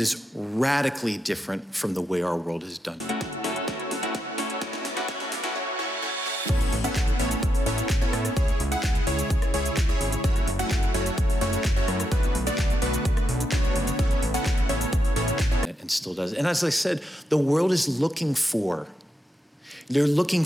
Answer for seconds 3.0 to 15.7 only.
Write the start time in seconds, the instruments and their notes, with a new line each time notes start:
Already playing: analog synth bass F#1, analog synth pad A4 F#5 E6, riser
3.09 clean electric guitar A3 C#4 E4 F#4, supersaw synth A3 C#4 E4 F#4 F#5, closed hi-hat
3.21 analog synth bass F#1, kick, snare, closed hi-hat
3.33 closed hi-hat
3.44 analog synth bass F#1, clean electric guitar A3 C#4 E4 A4, supersaw synth A3 C#4 E4 F#4 C#5, snare, open hi-hat
3.56 closed hi-hat
3.67 analog synth bass F#1, clean electric guitar A3 C#4 E4 F#4, supersaw synth A3 C#4 E4 F#4 C#5, kick, snare, closed hi-hat
3.80 closed hi-hat
3.91 analog synth bass F#1, snare, open hi-hat
4.02 clean electric guitar A3 C#4 E4 F#4, supersaw synth A3 C#4 E4 F#4 F#5, closed hi-hat
4.15 analog synth bass F#1, kick, snare, closed hi-hat
4.37 analog synth bass F#1, clean electric guitar A3 C#4 E4 A4, supersaw synth A3 C#4 E4 F#4 C#5, snare, open hi-hat
4.50 closed hi-hat
4.61 analog synth bass B1, clean electric guitar A3 C#4 E4 F#4, supersaw synth A3 C#4 E4 F#4 C#5, analog synth pad B4 A5 D6, kick, snare, closed hi-hat
4.73 snare, closed hi-hat
4.85 analog synth bass B1, snare, open hi-hat
4.96 clean electric guitar A3 C#4 E4 F#4, supersaw synth A3 C#4 E4 F#4 F#5, snare, closed hi-hat
5.08 analog synth bass B1, clean electric guitar A3 C#4 E4 F#4, supersaw synth A3 C#4 E4 F#4 C#5, kick, snare, closed hi-hat
5.20 snare, closed hi-hat
5.32 analog synth bass B1, snare, open hi-hat
5.43 clean electric guitar A3 C#4 E4 F#4, supersaw synth A3 C#4 E4 F#4 F#5, snare, closed hi-hat
5.55 supersaw synth A3 C#4 E4 F#4 C#5, reverse cymbal
5.79 supersaw synth A3 C#4 E4 F#4 C#5
6.02 supersaw synth A3 C#4 E4 F#4 C#5
6.26 supersaw synth A3 C#4 E4 F#4 C#5
6.49 analog synth bass A1, analog synth pad A3 B3 C#4, supersaw synth B3 C#4 E4 A4 C#5, digital synth lead C#5, kick, closed hi-hat, crash, impact, shaker
6.61 closed hi-hat, shaker
6.73 analog synth bass A1, open hi-hat
6.84 supersaw synth B3 C#4 E4 A4 F#5, digital synth lead F#5, closed hi-hat, shaker
6.96 analog synth bass A1, kick, clap, closed hi-hat, shaker
7.08 closed hi-hat, shaker
7.19 analog synth bass A1, supersaw synth B3 C#4 E4 A4 C#5, digital synth lead C#5, open hi-hat
7.31 closed hi-hat, shaker
7.43 analog synth bass A1, kick, closed hi-hat, shaker
7.55 open hi-hat, shaker
7.66 analog synth bass A1, supersaw synth B3 C#4 E4 A4 C#5, digital synth lead C#5, open hi-hat
7.78 closed hi-hat, shaker
7.90 analog synth bass A1, kick, clap, closed hi-hat, shaker
8.01 supersaw synth B3 C#4 E4 A4 C#5, digital synth lead C#5, shaker
8.13 analog synth bass A2, cross-stick, open hi-hat
8.25 cross-stick, closed hi-hat, shaker
8.36 analog synth bass C#2, analog synth pad C#3 G#3 E4, supersaw synth E4 G#4 C#5, digital synth lead C#5, kick, closed hi-hat, shaker
8.48 closed hi-hat, shaker
8.60 analog synth bass C#2, open hi-hat
8.72 supersaw synth E4 G#4 F#5, digital synth lead F#5, closed hi-hat, shaker
8.83 analog synth bass C#2, kick, clap, closed hi-hat, shaker
8.95 closed hi-hat, shaker
9.07 analog synth bass C#2, supersaw synth E4 G#4 C#5, digital synth lead C#5, open hi-hat
9.19 closed hi-hat, shaker
9.30 analog synth bass C#2, kick, closed hi-hat, shaker
9.42 cross-stick, closed hi-hat, shaker
9.54 analog synth bass C#2, supersaw synth E4 G#4 C#5, digital synth lead C#5, open hi-hat
9.66 closed hi-hat, shaker
9.77 analog synth bass C#2, kick, clap, closed hi-hat, shaker
9.89 supersaw synth E4 G#4 C#5, digital synth lead C#5, shaker
10.01 analog synth bass G#1, open hi-hat
10.12 closed hi-hat, shaker
10.24 analog synth bass F#1, analog synth pad F#3 A4, supersaw synth A3 C#4 E4 F#4 C#5, digital synth lead C#5, kick, closed hi-hat, shaker
10.36 closed hi-hat, shaker
10.48 analog synth bass F#1, open hi-hat
10.59 supersaw synth A3 C#4 E4 F#4 F#5, digital synth lead F#5, closed hi-hat, shaker
10.71 analog synth bass F#1, kick, clap, closed hi-hat, shaker
10.83 closed hi-hat, shaker
10.94 analog synth bass F#1, supersaw synth A3 C#4 E4 F#4 C#5, digital synth lead C#5, open hi-hat
11.06 closed hi-hat, shaker
11.18 analog synth bass F#1, kick, closed hi-hat, shaker
11.30 open hi-hat, shaker
11.41 analog synth bass F#1, supersaw synth A3 C#4 E4 F#4 C#5, digital synth lead C#5, open hi-hat
11.53 closed hi-hat, shaker
11.65 analog synth bass F#1, kick, clap, closed hi-hat, shaker
11.76 supersaw synth A3 C#4 E4 F#4 C#5, digital synth lead C#5, shaker
11.88 analog synth bass F#2, cross-stick, open hi-hat
12.00 cross-stick, closed hi-hat, shaker
12.11 analog synth bass B1, analog synth pad D3 A3 B3, supersaw synth A3 B3 D4 F#4 B4, digital synth lead B4, kick, closed hi-hat, shaker
12.23 closed hi-hat, shaker
12.35 analog synth bass B1, open hi-hat
12.47 supersaw synth A3 B3 D4 F#4 D5, digital synth lead D5, closed hi-hat, shaker
12.58 analog synth bass B1, kick, clap, closed hi-hat, shaker
12.70 closed hi-hat, shaker
12.82 analog synth bass B1, supersaw synth A3 B3 D4 F#4 B4, digital synth lead B4, open hi-hat
12.94 closed hi-hat, shaker
13.05 analog synth bass B1, kick, closed hi-hat, shaker
13.17 cross-stick, closed hi-hat, shaker
13.29 analog synth bass B1, open hi-hat
13.40 closed hi-hat, shaker
13.52 analog synth bass B1, supersaw synth A3 B3 D4 F#4 C#5, digital synth lead C#5, kick, clap, closed hi-hat, shaker
13.64 shaker
13.76 analog synth bass F#1, open hi-hat
13.87 closed hi-hat, shaker
13.99 analog synth bass A1, analog synth pad C#3, supersaw synth B3 C#4 E4 A4 C#5, digital synth lead C#5, kick, closed hi-hat, shaker
14.11 closed hi-hat, shaker
14.22 analog synth bass A1, open hi-hat
14.34 supersaw synth B3 C#4 E4 A4 F#5, digital synth lead F#5, closed hi-hat, shaker
14.46 analog synth bass A1, kick, clap, closed hi-hat, shaker
14.58 closed hi-hat, shaker
14.69 analog synth bass A1, supersaw synth B3 C#4 E4 A4 C#5, digital synth lead C#5, open hi-hat
14.81 closed hi-hat, shaker
14.93 analog synth bass A1, kick, closed hi-hat, shaker
15.05 open hi-hat, shaker
15.16 analog synth bass A1, supersaw synth B3 C#4 E4 A4 C#5, digital synth lead C#5, open hi-hat
15.28 closed hi-hat, shaker
15.40 analog synth bass A1, kick, clap, closed hi-hat, shaker
15.51 supersaw synth B3 C#4 E4 A4 C#5, digital synth lead C#5, shaker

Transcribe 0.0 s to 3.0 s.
is radically different from the way our world has done